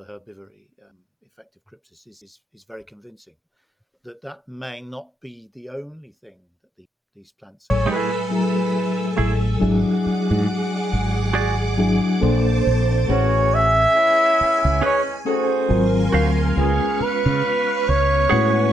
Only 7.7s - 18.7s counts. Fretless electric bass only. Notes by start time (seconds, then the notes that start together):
7.71 A1
9.19 A1
9.62 G#1
10.06 muted fretless electric bass stroke
10.31 G#2
10.93 G#1
12.23 A#1
12.67 A#1
13.10 A1
14.41 muted fretless electric bass stroke
14.65 C#2
15.70 G#1
16.14 D2
16.57 C#2
17.00 muted fretless electric bass stroke
17.26 C#3
17.89 C#2
18.32 A2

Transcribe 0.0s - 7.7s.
herbivory, um, effective crypsis, is, is is very convincing, that that may not be the only thing that the, these plants